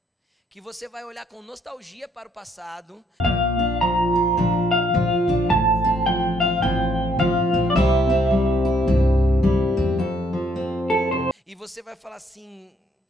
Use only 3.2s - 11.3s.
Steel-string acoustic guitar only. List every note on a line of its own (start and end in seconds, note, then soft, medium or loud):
3.20 3.59 A#3 soft
3.20 4.15 F4 medium
3.25 5.47 A#2 medium
3.59 4.37 D4 soft
3.82 4.36 F3 soft
4.15 4.94 F4 medium
4.37 4.93 F3 medium
4.37 5.28 D4 medium
4.94 6.05 F3 medium
4.94 5.48 F4 soft
5.29 5.48 D4 medium
5.50 6.62 A2 medium
5.84 6.63 C4 medium
6.06 7.18 F3 medium
6.41 7.19 F4 medium
6.63 7.72 A2 medium
6.63 7.54 C4 medium
7.19 7.75 F3 medium
7.19 7.73 F4 soft
7.54 7.76 C4 medium
7.76 8.88 C3 medium
7.76 8.30 G3 medium
7.76 8.08 C4 medium
7.76 8.64 E4 medium
7.76 9.99 G4 medium
8.10 8.87 C4 medium
8.31 9.42 G3 medium
8.65 9.42 E4 medium
8.87 9.97 G2 medium
8.87 9.76 C4 medium
9.43 9.97 G3 medium
9.43 9.97 E4 soft
9.77 9.97 C4 medium
9.98 11.31 F2 medium
9.98 11.31 A4 medium
10.33 11.31 F3 soft
10.56 11.31 C4 soft
10.90 11.31 E4 soft
11.12 11.31 C3 medium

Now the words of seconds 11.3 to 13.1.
e você vai falar assim: